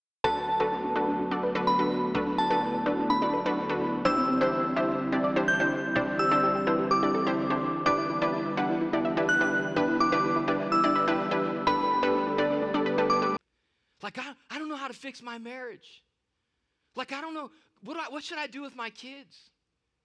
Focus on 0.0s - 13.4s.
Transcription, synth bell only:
0, 0, Header, 1, 2, 480
1, 0, Start_track
1, 0, Tempo, 476190
1, 243, Time_signature, 4, 2, 24, 8
1, 13477, End_track
2, 0, Start_track
2, 0, Title_t, "Synth bell"
2, 0, Program_c, 0, 98
2, 244, Note_on_c, 0, 81, 92
2, 869, Note_off_c, 0, 81, 0
2, 1685, Note_on_c, 0, 83, 81
2, 2309, Note_off_c, 0, 83, 0
2, 2403, Note_on_c, 0, 81, 84
2, 3028, Note_off_c, 0, 81, 0
2, 3124, Note_on_c, 0, 83, 85
2, 3989, Note_off_c, 0, 83, 0
2, 4085, Note_on_c, 0, 88, 93
2, 4709, Note_off_c, 0, 88, 0
2, 5524, Note_on_c, 0, 91, 83
2, 6149, Note_off_c, 0, 91, 0
2, 6242, Note_on_c, 0, 88, 87
2, 6868, Note_off_c, 0, 88, 0
2, 6964, Note_on_c, 0, 86, 82
2, 7829, Note_off_c, 0, 86, 0
2, 7924, Note_on_c, 0, 86, 94
2, 8549, Note_off_c, 0, 86, 0
2, 9362, Note_on_c, 0, 90, 87
2, 9988, Note_off_c, 0, 90, 0
2, 10085, Note_on_c, 0, 86, 89
2, 10709, Note_off_c, 0, 86, 0
2, 10805, Note_on_c, 0, 88, 84
2, 11669, Note_off_c, 0, 88, 0
2, 11762, Note_on_c, 0, 83, 93
2, 12388, Note_off_c, 0, 83, 0
2, 13202, Note_on_c, 0, 86, 84
2, 13477, Note_off_c, 0, 86, 0
2, 13477, End_track
0, 0, End_of_file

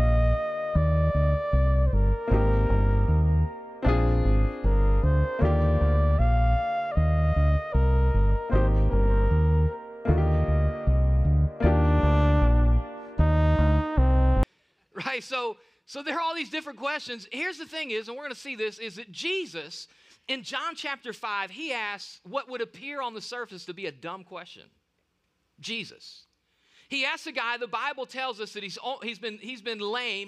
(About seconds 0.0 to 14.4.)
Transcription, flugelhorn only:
0, 0, Header, 1, 2, 480
1, 0, Start_track
1, 0, Key_signature, -3, "major"
1, 0, Tempo, 778210
1, 1417, Time_signature, 4, 2, 24, 8
1, 8901, End_track
2, 0, Start_track
2, 0, Title_t, "Flugelhorn"
2, 0, Program_c, 0, 56
2, 0, Note_on_c, 0, 75, 107
2, 470, Note_on_c, 0, 74, 97
2, 479, Note_off_c, 0, 75, 0
2, 1150, Note_on_c, 0, 72, 56
2, 1159, Note_off_c, 0, 74, 0
2, 1193, Note_on_c, 0, 70, 86
2, 1203, Note_off_c, 0, 72, 0
2, 2145, Note_off_c, 0, 70, 0
2, 2867, Note_on_c, 0, 70, 79
2, 3105, Note_on_c, 0, 72, 88
2, 3114, Note_off_c, 0, 70, 0
2, 3342, Note_on_c, 0, 74, 95
2, 3351, Note_off_c, 0, 72, 0
2, 3816, Note_on_c, 0, 77, 103
2, 3826, Note_off_c, 0, 74, 0
2, 4266, Note_on_c, 0, 74, 68
2, 4275, Note_off_c, 0, 77, 0
2, 4287, Note_on_c, 0, 75, 105
2, 4296, Note_off_c, 0, 74, 0
2, 4769, Note_on_c, 0, 70, 84
2, 4778, Note_off_c, 0, 75, 0
2, 5243, Note_off_c, 0, 70, 0
2, 5246, Note_on_c, 0, 72, 86
2, 5345, Note_off_c, 0, 72, 0
2, 5489, Note_on_c, 0, 70, 89
2, 6029, Note_off_c, 0, 70, 0
2, 6214, Note_on_c, 0, 75, 84
2, 6911, Note_off_c, 0, 75, 0
2, 7184, Note_on_c, 0, 62, 117
2, 7875, Note_off_c, 0, 62, 0
2, 8138, Note_on_c, 0, 63, 116
2, 8621, Note_on_c, 0, 60, 97
2, 8630, Note_off_c, 0, 63, 0
2, 8901, Note_off_c, 0, 60, 0
2, 8901, End_track
0, 0, End_of_file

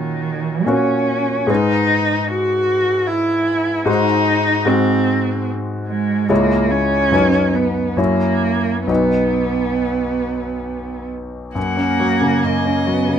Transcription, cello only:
0, 0, Header, 1, 2, 480
1, 0, Start_track
1, 0, Key_signature, 5, "major"
1, 0, Tempo, 855920
1, 384, Tempo, 800000
1, 870, Time_signature, 3, 2, 24, 8
1, 3264, Tempo, 824176
1, 4224, Tempo, 853485
1, 4704, Tempo, 903614
1, 5664, Tempo, 881057
1, 7513, End_track
2, 0, Start_track
2, 0, Title_t, "Cello"
2, 0, Program_c, 0, 42
2, 0, Note_on_c, 0, 51, 55
2, 393, Note_on_c, 0, 61, 58
2, 402, Note_off_c, 0, 51, 0
2, 873, Note_on_c, 0, 63, 69
2, 882, Note_off_c, 0, 61, 0
2, 1341, Note_on_c, 0, 66, 68
2, 1350, Note_off_c, 0, 63, 0
2, 1814, Note_on_c, 0, 64, 59
2, 1823, Note_off_c, 0, 66, 0
2, 2293, Note_off_c, 0, 64, 0
2, 2297, Note_on_c, 0, 63, 77
2, 2778, Note_on_c, 0, 60, 65
2, 2787, Note_off_c, 0, 63, 0
2, 3262, Note_off_c, 0, 60, 0
2, 3495, Note_on_c, 0, 56, 65
2, 3738, Note_on_c, 0, 58, 62
2, 3747, Note_off_c, 0, 56, 0
2, 3981, Note_on_c, 0, 61, 73
2, 3990, Note_off_c, 0, 58, 0
2, 4457, Note_on_c, 0, 59, 52
2, 4465, Note_off_c, 0, 61, 0
2, 4695, Note_on_c, 0, 58, 58
2, 4704, Note_off_c, 0, 59, 0
2, 5177, Note_off_c, 0, 58, 0
2, 5180, Note_on_c, 0, 59, 57
2, 6358, Note_off_c, 0, 59, 0
2, 6619, Note_on_c, 0, 58, 65
2, 7343, Note_on_c, 0, 59, 57
2, 7351, Note_off_c, 0, 58, 0
2, 7513, Note_off_c, 0, 59, 0
2, 7513, End_track
0, 0, End_of_file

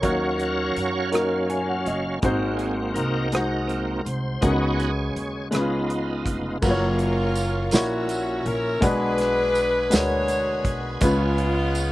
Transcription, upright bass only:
0, 0, Header, 1, 2, 480
1, 0, Start_track
1, 0, Key_signature, 6, "major"
1, 0, Tempo, 732154
1, 21, Time_signature, 6, 3, 24, 8
1, 7808, End_track
2, 0, Start_track
2, 0, Title_t, "Upright bass"
2, 0, Program_c, 0, 32
2, 20, Note_on_c, 0, 39, 80
2, 475, Note_off_c, 0, 39, 0
2, 501, Note_on_c, 0, 42, 62
2, 1195, Note_off_c, 0, 42, 0
2, 1221, Note_on_c, 0, 30, 65
2, 1442, Note_off_c, 0, 30, 0
2, 1459, Note_on_c, 0, 32, 83
2, 1915, Note_off_c, 0, 32, 0
2, 1940, Note_on_c, 0, 36, 67
2, 2635, Note_off_c, 0, 36, 0
2, 2660, Note_on_c, 0, 36, 68
2, 2882, Note_off_c, 0, 36, 0
2, 2901, Note_on_c, 0, 37, 89
2, 3356, Note_off_c, 0, 37, 0
2, 3382, Note_on_c, 0, 39, 60
2, 3616, Note_off_c, 0, 39, 0
2, 3616, Note_on_c, 0, 37, 70
2, 4073, Note_off_c, 0, 37, 0
2, 4101, Note_on_c, 0, 29, 65
2, 4323, Note_off_c, 0, 29, 0
2, 4340, Note_on_c, 0, 30, 91
2, 5036, Note_off_c, 0, 30, 0
2, 5064, Note_on_c, 0, 34, 86
2, 5518, Note_off_c, 0, 34, 0
2, 5544, Note_on_c, 0, 34, 78
2, 5765, Note_off_c, 0, 34, 0
2, 5782, Note_on_c, 0, 35, 84
2, 6477, Note_off_c, 0, 35, 0
2, 6507, Note_on_c, 0, 38, 83
2, 6959, Note_off_c, 0, 38, 0
2, 6978, Note_on_c, 0, 35, 70
2, 7201, Note_off_c, 0, 35, 0
2, 7221, Note_on_c, 0, 37, 99
2, 7808, Note_off_c, 0, 37, 0
2, 7808, End_track
0, 0, End_of_file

